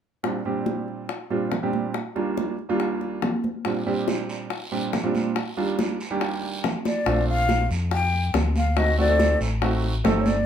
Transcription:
0.23 grand piano A#2 G3 C4 D4 F4, high bongo, high conga
0.45 grand piano A#2 G3 C4 D4 G4, high conga
0.66 high bongo, high conga
0.88 high conga
1.09 high bongo, high conga
1.30 grand piano A#2 G3 C4 D4 F4, high conga
1.52 high bongo, low bongo, high conga
1.63 grand piano A#2 G3 C4 D4 G4
1.73 high conga
1.94 high bongo, high conga
2.15 grand piano D#2 G3 A#3 D4 F4, high bongo, high conga
2.37 high bongo, high conga
2.59 high conga
2.69 grand piano D#2 G3 A#3 D4 F4
2.80 high bongo, high conga
3.01 high bongo, high conga
3.22 high bongo, low bongo, high conga
3.44 high bongo, high conga
3.65 grand piano A#2 G3 C4 D4 F4, high bongo, high conga, long guiro
3.86 grand piano A#2 G3 C4 D4 G4, high conga
4.08 high bongo, high conga, short guiro
4.29 high conga, short guiro
4.50 high bongo, high conga, long guiro
4.71 grand piano A#2 G3 C4 D4 G4, high conga
4.93 high bongo, low bongo, high conga, short guiro
5.03 grand piano A#2 G3 C4 D4 F4
5.15 high conga, short guiro
5.36 high bongo, high conga, long guiro
5.57 grand piano D#2 G3 A#3 D4 F4, high bongo, high conga
5.79 high bongo, high conga, short guiro
6.00 high conga, short guiro
6.10 grand piano D#2 G3 A#3 D4 G4
6.21 high bongo, high conga, long guiro
6.43 high bongo, high conga
6.64 high bongo, low bongo, high conga, short guiro
6.85 flute D5, high bongo, high conga, short guiro
7.06 fingered electric bass A#1, grand piano A3 C4 D4 F4, high bongo, high conga, long guiro
7.28 flute F5, high conga
7.49 high bongo, high conga, short guiro
7.70 fingered electric bass F2, high conga, short guiro
7.91 flute G5, high bongo, high conga, long guiro
8.13 high conga
8.34 fingered electric bass D2, high bongo, low bongo, high conga, short guiro
8.56 flute F5, high conga, short guiro
8.77 grand piano A3 C4 D#4 F#4, flute D#5, high bongo, high conga, long guiro
8.98 grand piano A3 C4 D#4 F#4, flute D5, high bongo, high conga
9.09 grand piano A3 C4 D#4 A4
9.19 high bongo, high conga, short guiro
9.40 fingered electric bass A1, high conga, short guiro
9.62 grand piano A3 C4 D#4 F#4, high bongo, high conga, long guiro
9.84 high bongo, high conga
10.04 fingered electric bass G1, grand piano A3 C4 D#4 A4, high bongo, low bongo, high conga, short guiro
10.20 flute C#5
10.26 flute D5, high bongo, high conga, short guiro

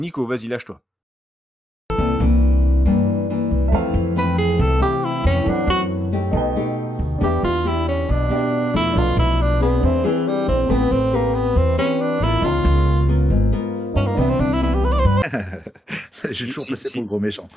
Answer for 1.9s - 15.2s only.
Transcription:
Already playing: tenor saxophone A4
1.98 upright bass C2, nylon-string guitar C3 E3 A#3 D4
2.20 upright bass C2, nylon-string guitar E3 A#3 D4
2.85 upright bass G2, nylon-string guitar G2 E3 A#3 D4
3.30 nylon-string guitar E3 A#3 D4
3.51 upright bass C2
3.68 grand piano A4 E5
3.72 upright bass F2, nylon-string guitar F2 E3 A3 C4, grand piano C5 F5
3.94 upright bass F2
4.16 nylon-string guitar E3 A3 C4, tenor saxophone B4
4.39 tenor saxophone G#4
4.59 upright bass C2, nylon-string guitar C3, tenor saxophone A4
4.79 nylon-string guitar E3 A3 C4, tenor saxophone G4, grand piano A4 C5 E5 F5
5.05 tenor saxophone E4
5.24 upright bass F2, nylon-string guitar E3 A3 C4, tenor saxophone C#4
5.43 upright bass F#2, nylon-string guitar F#2, grand piano E4 A4
5.47 tenor saxophone D4, grand piano C5 F#5
5.67 upright bass F#2, tenor saxophone F#4
6.12 nylon-string guitar A3 D#4 G4
6.31 upright bass B1, nylon-string guitar B2, grand piano D#4 A4 B4
6.37 grand piano G5
6.56 nylon-string guitar A3 D#4 G4
6.99 upright bass D2
7.18 upright bass E2, nylon-string guitar E3 B3 D4 G4, grand piano D4 G4
7.23 tenor saxophone G4, grand piano B4 E5
7.43 upright bass E2, tenor saxophone F4
7.65 nylon-string guitar B3 D4 G4, tenor saxophone E4
7.88 tenor saxophone C#4
8.08 upright bass B1, nylon-string guitar B2, tenor saxophone D4
8.29 nylon-string guitar B3 D4 G4, grand piano D4 G4 B4 E5
8.74 upright bass E2, nylon-string guitar F3 A3 D4, tenor saxophone E4
8.93 upright bass B1, nylon-string guitar B2, grand piano D4 A4 B4
8.98 tenor saxophone F4, grand piano F5
9.17 upright bass B1, tenor saxophone E4
9.42 tenor saxophone D4
9.60 tenor saxophone B3, nylon-string guitar C4 D4 G#4
9.80 upright bass E2, nylon-string guitar E3, grand piano D4 G#4 C5
9.85 tenor saxophone C4, grand piano E5
10.04 tenor saxophone E3, nylon-string guitar C4 D4 G#4
10.28 tenor saxophone G3
10.48 upright bass A#1, tenor saxophone C4
10.66 upright bass A1, nylon-string guitar A3 C4 G4 B4, grand piano C4 A4 B4
10.71 tenor saxophone B3, grand piano G5
10.91 upright bass A1, tenor saxophone C4
11.13 tenor saxophone A#3, nylon-string guitar C4 G4 B4
11.35 tenor saxophone B3
11.56 upright bass E2, nylon-string guitar E3, tenor saxophone C4
11.78 nylon-string guitar C4 G4 B4, tenor saxophone C#4
12.01 tenor saxophone D4
12.20 upright bass A1, nylon-string guitar B3 F4 A#4, tenor saxophone E4
12.41 upright bass C#2, nylon-string guitar C#3, grand piano D#4 A#4, tenor saxophone F4
12.46 grand piano F5
12.65 upright bass C#2
13.08 nylon-string guitar B3 F4 A#4
13.30 upright bass G#1, nylon-string guitar G#2
13.52 nylon-string guitar B3 F4 A#4
13.93 upright bass G2, tenor saxophone C#4, grand piano D#4 A#4 B4 F5
14.07 tenor saxophone A#3
14.14 upright bass C2, nylon-string guitar C3 E3 B3 D4, tenor saxophone B3, grand piano D4 B4
14.19 grand piano C4 E5
14.29 tenor saxophone C4
14.39 upright bass C2, tenor saxophone D4
14.53 tenor saxophone E4
14.61 nylon-string guitar E3 B3 D4, tenor saxophone E4
14.74 tenor saxophone G4
14.85 tenor saxophone B4
14.92 tenor saxophone D5
14.99 tenor saxophone C5
15.04 upright bass G2, nylon-string guitar G2, tenor saxophone B4
15.18 tenor saxophone C5

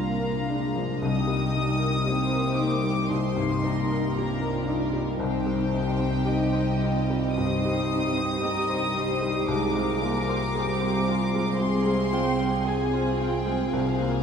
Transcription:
Already playing: grand piano C2 A#2 F3 D4 F4 A#4, cello section C2, harp C3 A#3 C4 D4 F4, viola section A#3, violin section F4 F5 A#5
0.20 harp D4, grand piano A#4
0.49 viola section G#3, harp C4, grand piano D4
0.75 grand piano F3, harp D4
1.02 grand piano C2, cello section C2, harp C3, viola section G3 D#4, violin section G4 D#5 D#6
1.27 grand piano G3, harp D#4
1.54 viola section G3, harp G3, grand piano D#4
1.80 harp D#4, grand piano A#4
2.05 harp A#3, viola section C4 D#4, grand piano G4, violin section G4 C5
2.32 harp D#4, grand piano A#4
2.58 harp G3, viola section A#3, grand piano D#4, violin section D6
2.84 grand piano G3, harp D#4
3.10 grand piano C2, harp C3, viola section D#4 G4, violin section C5 C6
3.36 grand piano G2, harp A#3
3.62 harp G3, grand piano D#4, violin section A#4
3.89 harp D#4, grand piano A#4
4.15 harp A#3, viola section D4 F4, grand piano G4, violin section G4 A#4 A#5
4.41 harp D#4, grand piano A#4
4.68 harp G3, grand piano D#4, violin section A#4
4.93 grand piano G3, harp D#4
5.20 grand piano C2, cello section C2, harp C3, viola section C4 D#4, violin section G4 C5 G5
5.46 grand piano G3, harp D#4
5.73 harp G3, viola section C4, grand piano D#4
5.99 harp D#4, grand piano C5
6.25 harp C4, viola section D#4, grand piano G4, violin section D#5
6.52 harp D#4, grand piano C5
6.81 harp G3, grand piano D#4, viola section F4
7.09 grand piano G3, harp D#4
7.36 grand piano G2, harp G3, viola section G4, violin section C5 D#5 D#6
7.64 grand piano G3, harp D#4
7.91 harp G3, grand piano D#4
8.16 harp D#4, grand piano C5
8.42 viola section G3, harp C4, grand piano G4, violin section A#4 D#5
8.69 harp D#4, grand piano C5
8.95 harp G3, grand piano D#4, violin section C5
9.22 grand piano G3, harp D#4
9.48 grand piano C2, cello section C2, harp C3, viola section G#3, violin section A#4 C5 D6
9.75 grand piano G#3, harp F4
10.02 harp G#3, viola section A#3, grand piano F4
10.29 harp F4, grand piano C5
10.55 harp C4, viola section C4 G4, grand piano G#4
10.81 harp F4, grand piano C5
11.08 harp G#3, grand piano F4, viola section F4
11.33 grand piano G#3, harp F4
11.59 grand piano C3, harp G#3, viola section G#4, violin section G#4 C6
11.86 grand piano G#3, harp F4
12.12 harp G#3, grand piano F4, viola section G5
12.39 harp F4, grand piano C5
12.66 harp C4, viola section F4, grand piano G#4, violin section G#5
12.93 harp F4, grand piano C5
13.20 harp G#3, grand piano F4, violin section G5
13.46 grand piano G#3, harp F4
13.73 grand piano C2, cello section C2, harp C3, viola section F4, violin section C5 F5
13.99 grand piano A#3, harp F4

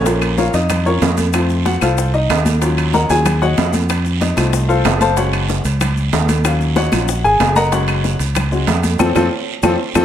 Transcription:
Already playing: fingered electric bass A#1
0.05 upright piano A#3 C#4 F4, high bongo, high conga, high timbale, long guiro, maracas
0.22 high bongo, high conga, high timbale, claves, maracas
0.38 upright piano F4 A#4 C#5 F5, high bongo, high conga, low timbale, short guiro, maracas
0.53 fingered electric bass F2, upright piano D#4 D#5, high bongo, high timbale, short guiro, maracas
0.70 high bongo, high conga, low conga, high timbale, long guiro, claves, maracas
0.86 upright piano C#4 F4 A#4 C#5, high conga, maracas
1.01 fingered electric bass F2, high bongo, low bongo, high conga, high timbale, low timbale, short guiro, maracas
1.17 high bongo, high conga, high timbale, short guiro, maracas
1.33 upright piano A3 C4 F4, high bongo, high conga, high timbale, long guiro, claves, maracas
1.50 high bongo, high conga, maracas
1.66 upright piano F#4 F#5, high bongo, high conga, high timbale, low timbale, short guiro, maracas
1.81 fingered electric bass C2, upright piano F4 A4 C5 F5, high bongo, high conga, high timbale, short guiro, claves, maracas
1.98 high bongo, high conga, long guiro, maracas
2.14 upright piano D#4 D#5, high conga, maracas
2.29 fingered electric bass D#2, high bongo, low bongo, high conga, high timbale, low timbale, short guiro, claves, maracas
2.46 high bongo, high conga, high timbale, short guiro, maracas
2.62 upright piano F#3 C#4 F4, high bongo, high conga, high timbale, long guiro, maracas
2.78 high bongo, high conga, high timbale, claves, maracas
2.94 upright piano A#4 D#5 F#5 A#5, high bongo, high conga, low timbale, short guiro, maracas
3.10 fingered electric bass D#2, upright piano F#3 C#4 F4 G#4 G#5, high bongo, high timbale, short guiro, maracas
3.25 high bongo, high conga, low conga, high timbale, long guiro, claves, maracas
3.42 upright piano F#4 C#5 D#5 F#5, high conga, low conga, maracas
3.57 fingered electric bass F2, high bongo, low bongo, high conga, high timbale, low timbale, short guiro, maracas
3.73 high bongo, high conga, high timbale, short guiro, maracas
3.89 high bongo, high conga, high timbale, long guiro, claves, maracas
4.05 high bongo, high conga, maracas
4.21 upright piano D#4 D#5, high bongo, high conga, high timbale, low timbale, short guiro, maracas
4.36 fingered electric bass C2, upright piano A3 C4 F4, high bongo, high conga, high timbale, short guiro, claves, maracas
4.53 high bongo, high conga, long guiro, maracas
4.69 upright piano F4 A4 C5 F5, high conga, maracas
4.85 fingered electric bass F#1, high bongo, low bongo, high conga, high timbale, low timbale, short guiro, claves, maracas
5.01 upright piano A4 C5 F5 A5, high bongo, high conga, high timbale, short guiro, maracas
5.16 upright piano G#3 C#4 F#4 C#5 F#5, high bongo, high timbale, long guiro, maracas
5.33 high bongo, high conga, high timbale, claves, maracas
5.49 high bongo, high conga, low timbale, short guiro, maracas
5.64 fingered electric bass C#2, high bongo, high timbale, short guiro, maracas
5.81 high bongo, high conga, low conga, high timbale, long guiro, claves, maracas
5.97 high conga, maracas
6.13 fingered electric bass D#2, high bongo, low bongo, high conga, high timbale, low timbale, short guiro, maracas
6.29 high bongo, high conga, high timbale, short guiro, maracas
6.44 upright piano F#3 C#4 F5, high bongo, high conga, high timbale, long guiro, claves, maracas
6.61 high bongo, high conga, maracas
6.76 upright piano F#4 C#5 D#5 F#5, high bongo, high conga, high timbale, low timbale, short guiro, maracas
6.92 fingered electric bass A#1, upright piano F#3 C#4 F4, high bongo, high conga, high timbale, short guiro, claves, maracas
7.08 high bongo, high conga, long guiro, maracas
7.24 fingered electric bass G#1, upright piano G#4 G#5, high conga, maracas
7.40 fingered electric bass F#1, high bongo, low bongo, high conga, high timbale, low timbale, short guiro, claves, maracas
7.56 upright piano A#4 D#5 F#5 A#5, high bongo, high conga, high timbale, short guiro, maracas
7.72 upright piano G#3 C#4 F#4 C#5 F#5, high bongo, high conga, high timbale, long guiro, maracas
7.88 high bongo, high conga, high timbale, claves, maracas
8.04 high bongo, high conga, low timbale, short guiro, maracas
8.19 fingered electric bass C#2, high bongo, high timbale, short guiro, maracas
8.35 high bongo, high conga, low conga, high timbale, long guiro, claves, maracas
8.52 upright piano G#3 C#4 F#4, high conga, maracas
8.67 fingered electric bass F2, high bongo, low bongo, high conga, high timbale, low timbale, short guiro, maracas
8.83 high bongo, high conga, high timbale, short guiro, maracas
8.99 fingered electric bass F2, upright piano C4 F4 A4, low bongo, high conga, high timbale, long guiro, claves, maracas
9.15 fingered electric bass F2, upright piano C4 F4 A4, low bongo, high conga, high timbale, long guiro, claves, maracas
9.63 fingered electric bass F2, upright piano C4 F4 A4, low bongo, high conga, high timbale, long guiro, claves, maracas
9.95 fingered electric bass F2, upright piano C4 F4 A4, low bongo, high conga, high timbale, long guiro, claves, maracas

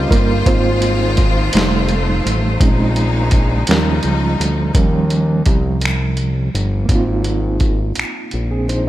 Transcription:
Already playing: string section C#3 G3 F4 C5, reed electric piano G3 C4 C#4 D#4 F4 D#5
0.11 analog synth bass G1, reed electric piano A#3 A#4, kick, closed hi-hat
0.46 analog synth bass G#1, string section D#3 G#3, reed electric piano A#3 C4 F4 C5, kick, closed hi-hat
0.82 closed hi-hat
1.17 kick, closed hi-hat
1.53 analog synth bass F1, reed electric piano G3 A3 D#4, string section A3, closed hi-hat
1.57 snare
1.89 closed hi-hat
2.26 analog synth bass A1, closed hi-hat
2.61 analog synth bass A#1, string section C#3 G#3 D#4, reed electric piano G#3 C4 C#4 D#4, kick, closed hi-hat
2.96 closed hi-hat
3.31 kick, closed hi-hat
3.67 analog synth bass D#2, string section F3 G3 D#4, reed electric piano F3 G3 C#4, closed hi-hat
3.71 snare
4.03 analog synth bass C#2, closed hi-hat
4.40 analog synth bass D2, closed hi-hat
4.75 analog synth bass D#2, reed electric piano F3 G3 C#4, kick, closed hi-hat
5.10 closed hi-hat
5.46 analog synth bass C2, kick, closed hi-hat
5.81 closed hi-hat
5.85 finger snap
6.17 closed hi-hat
6.55 analog synth bass G1, closed hi-hat
6.85 reed electric piano A#3 C4, kick, closed hi-hat
6.89 analog synth bass G#1, reed electric piano D#4
6.95 reed electric piano F4
7.24 closed hi-hat
7.60 kick, closed hi-hat
7.95 analog synth bass A#1, closed hi-hat
7.99 finger snap
8.31 analog synth bass A#1, closed hi-hat
8.51 reed electric piano C4 G#4
8.69 reed electric piano D#4 C5, closed hi-hat

